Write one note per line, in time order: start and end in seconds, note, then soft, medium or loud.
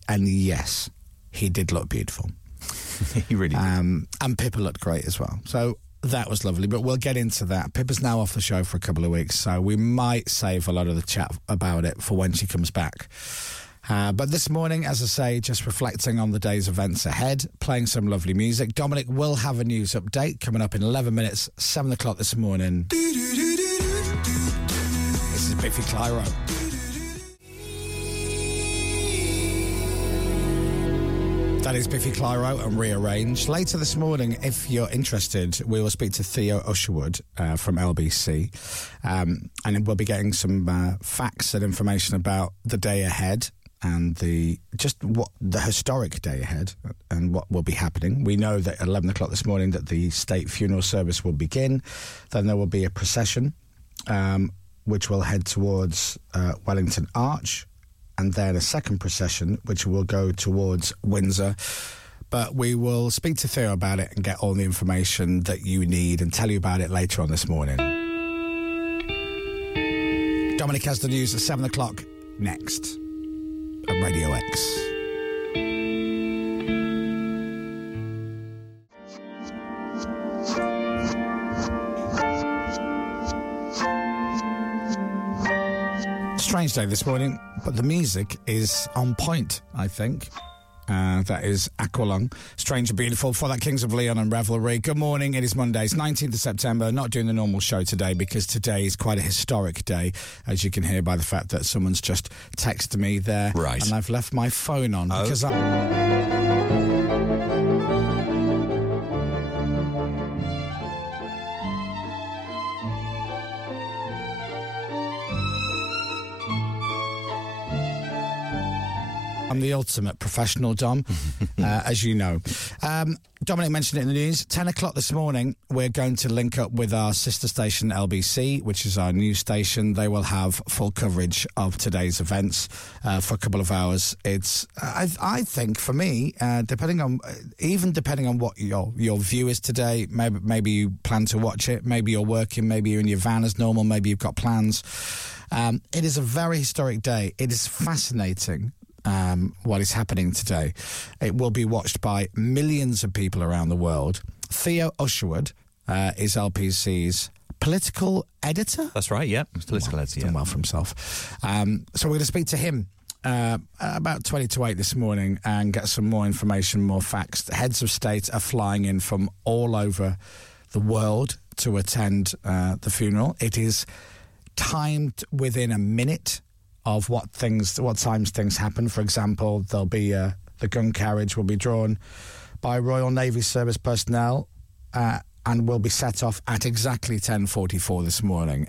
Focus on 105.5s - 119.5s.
105.50 105.87 G#1 medium
105.50 106.71 G#2 medium
105.50 105.87 G#2 medium
105.50 105.60 F3 medium
105.50 105.60 B3 medium
105.50 106.71 D4 soft
105.50 105.83 D4 medium
105.50 105.81 D4 medium
105.50 105.60 B4 medium
105.50 105.89 D5 soft
105.50 105.59 D5 medium
105.50 105.81 D5 medium
105.50 105.56 F5 medium
105.50 106.19 D6 medium
105.62 106.59 G#3 soft
105.69 105.79 F3 medium
105.69 105.80 B3 medium
105.69 106.71 B3 medium
105.69 105.80 B4 medium
105.69 105.79 D5 medium
105.69 105.75 F5 medium
105.81 105.92 E4 medium
105.81 106.48 F4 medium
105.81 105.91 E5 medium
105.88 106.25 G#1 medium
105.88 106.25 G#2 medium
105.88 105.99 F3 medium
105.88 106.00 B3 medium
105.88 106.20 F4 medium
105.88 105.99 B4 medium
105.88 106.71 D5 medium
105.88 105.99 D5 medium
105.88 105.94 F5 medium
105.88 106.20 F5 medium
106.00 106.39 B4 medium
106.08 106.18 F3 medium
106.08 106.20 B3 medium
106.08 106.18 B4 soft
106.08 106.18 D5 medium
106.08 106.14 F5 medium
106.08 106.29 F5 soft
106.20 106.33 E4 medium
106.20 106.32 E4 medium
106.20 106.30 E5 medium
106.20 106.71 D6 medium
106.29 106.65 G#1 medium
106.29 106.65 G#2 medium
106.29 106.38 F3 medium
106.29 106.39 B3 medium
106.29 106.60 F4 medium
106.29 106.62 F4 medium
106.29 106.38 B4 medium
106.29 106.38 D5 medium
106.29 106.35 F5 medium
106.29 106.59 F5 medium
106.29 106.71 F5 medium
106.40 106.71 B4 medium
106.47 106.57 F3 medium
106.47 106.59 B3 medium
106.47 106.71 F4 medium
106.47 106.57 B4 medium
106.47 106.58 D5 medium
106.47 106.53 F5 medium
106.59 106.71 G#3 medium
106.59 106.71 G#4 medium
106.59 106.70 G#4 medium
106.59 106.63 G#5 medium
106.68 107.04 A1 medium
106.68 107.04 A2 medium
106.68 107.90 A2 medium
106.68 107.25 A2 medium
106.68 106.77 E3 medium
106.68 106.78 C#4 medium
106.68 106.99 E4 medium
106.68 107.00 E4 medium
106.68 106.77 A4 medium
106.68 106.78 C#5 medium
106.68 106.74 E5 medium
106.68 106.98 E5 medium
106.80 107.77 E3 soft
106.88 106.97 E3 medium
106.88 106.98 C#4 medium
106.88 107.89 C#4 soft
106.88 106.97 A4 medium
106.88 106.97 C#5 medium
106.88 106.94 E5 medium
106.98 107.67 E4 medium
106.98 107.09 F4 medium
106.98 107.08 F5 medium
107.08 107.44 A1 medium
107.08 107.44 A2 medium
107.08 107.17 E3 medium
107.08 107.18 C#4 medium
107.08 107.22 G4 medium
107.08 107.89 A4 medium
107.08 107.17 A4 medium
107.08 107.17 C#5 medium
107.08 107.14 E5 medium
107.08 107.17 G5 medium
107.19 107.58 C#5 medium
107.28 107.37 E3 medium
107.28 107.38 C#4 medium
107.28 107.37 A4 soft
107.28 107.38 C#5 medium
107.28 107.34 E5 medium
107.28 107.48 E5 medium
107.39 107.49 F4 medium
107.39 107.49 F5 medium
107.39 107.90 A5 medium
107.48 107.83 A1 medium
107.48 107.83 A2 medium
107.48 107.57 E3 medium
107.48 107.57 C#4 medium
107.48 107.78 G4 medium
107.48 107.81 G4 medium
107.48 107.56 A4 medium
107.48 107.57 C#5 medium
107.48 107.54 E5 medium
107.48 107.90 E5 medium
107.48 107.57 G5 medium
107.59 107.90 C#5 medium
107.68 107.76 E3 medium
107.68 107.78 C#4 medium
107.68 107.90 E4 medium
107.68 107.76 A4 medium
107.68 107.77 C#5 medium
107.68 107.74 E5 medium
107.78 107.90 E3 soft
107.78 107.83 A4 medium
107.78 107.88 A4 medium
107.78 107.88 A5 medium
107.87 108.24 A#1 medium
107.87 108.23 A#2 medium
107.87 108.71 A#2 medium
107.87 107.96 D3 medium
107.87 107.97 D4 medium
107.87 108.00 G4 medium
107.87 107.96 G4 medium
107.87 108.18 G4 medium
107.87 107.93 D5 medium
107.87 107.97 D5 medium
107.87 108.17 G5 medium
107.98 108.17 A#3 soft
108.06 108.16 D3 medium
108.06 108.17 D4 medium
108.06 108.71 D4 soft
108.06 108.16 G4 medium
108.06 108.12 D5 soft
108.06 108.17 D5 soft
108.17 108.71 A#3 soft
108.17 108.22 F4 medium
108.17 108.23 F4 medium
108.17 108.28 F5 medium
108.25 108.64 A#1 medium
108.25 108.64 A#2 medium
108.25 108.37 D3 soft
108.25 108.37 D4 soft
108.25 108.57 E4 medium
108.25 108.48 G4 soft
108.25 108.36 G4 soft
108.25 108.33 D5 soft
108.25 108.58 E5 medium
108.30 108.59 E4 medium
108.30 108.38 D5 soft
108.39 108.71 D5 soft
108.47 108.57 D3 soft
108.47 108.58 D4 soft
108.47 108.57 G4 soft
108.47 109.14 G4 soft
108.47 108.53 D5 soft
108.47 108.58 D5 soft
108.58 108.63 D4 medium
108.58 108.64 D4 medium
108.58 108.63 D5 medium
108.58 109.13 G5 soft
108.68 109.07 A1 medium
108.68 109.07 A2 medium
108.68 109.14 A2 soft
108.68 108.78 E3 soft
108.68 108.78 C#4 medium
108.68 108.99 G4 medium
108.68 109.01 G4 medium
108.68 108.77 A4 soft
108.68 108.78 C#5 soft
108.68 108.74 E5 soft
108.68 108.78 G5 medium
108.80 109.14 E3 soft
108.88 108.99 E3 soft
108.88 108.99 C#4 soft
108.88 109.14 C#4 soft
108.88 108.99 A4 soft
108.88 108.99 C#5 soft
108.88 108.94 E5 soft
109.00 109.11 E4 medium
109.00 109.14 E4 soft
109.00 109.11 E5 soft
109.10 109.49 D2 soft
109.10 109.49 D3 medium
109.10 110.40 D3 soft
109.10 109.20 F3 soft
109.10 110.16 D4 medium
109.10 109.21 D4 soft
109.10 110.18 D4 medium
109.10 109.20 A4 soft
109.10 110.16 D5 medium
109.10 109.21 D5 soft
109.10 109.17 F5 soft
109.22 110.27 A3 soft
109.32 109.42 F3 soft
109.32 109.42 D4 soft
109.32 109.42 A4 soft
109.32 109.42 D5 soft
109.32 109.38 F5 soft
109.43 110.16 F4 soft
109.53 109.91 D2 soft
109.53 109.92 D3 soft
109.53 109.63 F3 soft
109.53 109.62 D4 soft
109.53 110.79 A4 soft
109.53 109.63 A4 soft
109.53 109.62 D5 soft
109.53 109.59 F5 soft
109.65 110.05 D5 soft
109.73 109.84 F3 soft
109.73 109.84 D4 soft
109.73 109.84 A4 soft
109.73 109.84 D5 soft
109.73 109.79 F5 soft
109.73 109.95 F5 soft
109.86 111.65 A5 soft
109.95 110.33 D2 soft
109.95 110.33 D3 soft
109.95 110.06 F3 soft
109.95 110.05 D4 soft
109.95 110.06 A4 soft
109.95 110.05 D5 soft
109.95 110.01 F5 soft
109.95 111.65 F5 soft
110.06 110.40 D5 soft
110.15 110.27 F3 soft
110.15 110.25 D4 soft
110.15 111.41 F4 soft
110.15 110.27 A4 soft
110.15 110.25 D5 soft
110.15 110.23 F5 soft
110.28 111.65 A3 soft
110.38 110.72 F1 soft
110.38 110.71 F2 medium
110.38 111.65 F2 soft
110.38 110.78 D5 medium
110.38 110.68 F5 medium
110.60 111.65 C4 soft
110.71 110.75 G5 medium
110.80 111.12 A3 soft
110.80 111.11 F4 soft
110.80 111.21 A4 soft
110.80 111.22 C5 soft
110.80 111.10 A5 medium
111.01 111.65 C5 soft
111.12 111.16 G5 soft
111.22 111.53 A3 soft
111.22 111.53 F4 soft
111.22 111.65 A4 soft
111.22 111.64 F5 soft
111.22 111.52 A5 medium
111.42 111.65 F4 soft
111.53 111.63 A#5 soft
111.62 111.96 G1 soft
111.62 111.95 G2 soft
111.62 112.89 G2 soft
111.62 112.87 E5 medium
111.62 111.94 C6 medium
111.84 112.89 A#3 soft
111.94 112.04 A#5 medium
112.04 112.36 A#3 soft
112.04 112.36 E4 soft
112.04 112.45 A#4 soft
112.04 112.35 A5 medium
112.26 112.66 E4 soft
112.37 112.46 G5 medium
112.46 112.77 A#3 soft
112.46 112.77 E4 soft
112.46 112.89 A#4 soft
112.46 112.76 C6 medium
112.68 112.89 E4 soft
112.79 112.88 A#5 soft
112.86 113.20 A1 medium
112.86 113.19 A2 medium
112.86 114.12 A2 soft
112.86 113.68 D5 medium
112.86 113.28 A5 medium
113.08 114.11 C4 soft
113.28 113.59 C4 soft
113.28 113.59 F4 soft
113.28 113.69 A4 soft
113.28 113.59 G5 medium
113.50 114.11 C5 soft
113.61 113.70 A5 soft
113.69 113.99 C4 soft
113.69 113.99 F4 soft
113.69 114.11 A4 soft
113.69 114.09 C5 soft
113.69 113.99 A#5 medium
113.90 114.11 F4 soft
114.02 114.11 A5 medium
114.09 114.41 A#1 soft
114.09 114.41 A#2 medium
114.09 115.32 A#2 soft
114.09 114.89 A#4 medium
114.09 114.40 G5 medium
114.30 115.50 A#3 soft
114.42 114.51 F5 medium
114.50 114.80 D4 soft
114.50 114.80 G4 soft
114.50 114.90 D5 soft
114.50 114.81 G5 medium
114.71 115.89 A#4 soft
114.82 114.91 A5 medium
114.90 115.20 D4 medium
114.90 115.20 G4 medium
114.90 115.30 D5 medium
114.90 115.32 D5 soft
114.90 115.10 A#5 medium
115.11 116.29 G4 soft
115.11 115.21 C6 medium
115.22 115.31 D6 medium
115.30 115.62 G1 medium
115.30 115.62 G2 medium
115.30 116.52 G2 soft
115.30 115.71 C5 medium
115.30 115.90 E6 medium
115.51 116.51 A#3 soft
115.70 115.99 E4 soft
115.70 116.49 A#4 soft
115.70 116.00 A#4 soft
115.70 116.09 E5 soft
115.90 116.51 A#4 soft
115.90 116.09 F6 medium
116.10 116.39 E4 medium
116.10 116.39 A#4 soft
116.10 116.89 E5 soft
116.10 116.18 E6 medium
116.30 116.51 G4 soft
116.41 116.44 D6 medium
116.49 116.81 A1 medium
116.49 116.81 A2 medium
116.49 117.72 A2 medium
116.49 116.89 A4 medium
116.49 116.57 C#6 medium
116.71 117.90 A3 soft
116.80 116.90 D6 medium
116.89 117.20 E4 medium
116.89 117.20 A4 soft
116.89 117.30 C#5 medium
116.89 117.29 E5 soft
116.89 117.20 C#6 medium
117.10 118.32 A4 soft
117.21 117.30 C#6 medium
117.29 117.60 E4 medium
117.29 117.60 A4 medium
117.29 117.72 E5 soft
117.29 118.54 E5 medium
117.29 117.50 A5 medium
117.51 117.72 E4 soft
117.70 118.03 D2 medium
117.70 118.28 D3 soft
117.70 118.55 D3 medium
117.70 117.99 F5 medium
117.91 118.55 A3 soft
118.02 118.06 G5 medium
118.11 118.43 D4 soft
118.11 118.42 A4 soft
118.11 118.74 D5 soft
118.11 118.42 A5 medium
118.33 118.55 A4 soft
118.43 118.53 G5 medium
118.52 118.86 G1 medium
118.52 118.86 G2 medium
118.52 118.97 G2 soft
118.52 118.84 D4 soft
118.52 118.84 A#4 soft
118.52 118.94 G5 soft
118.52 118.84 A5 medium
118.75 118.97 G4 soft
118.75 119.39 D5 soft
118.85 118.96 A#5 medium
118.95 119.29 A1 soft
118.95 119.29 A2 medium
118.95 119.50 A2 soft
118.95 119.50 F5 soft
118.95 119.50 A5 medium
119.18 119.50 A3 soft
119.38 119.50 D4 soft
119.38 119.50 F4 soft
119.38 119.50 D5 soft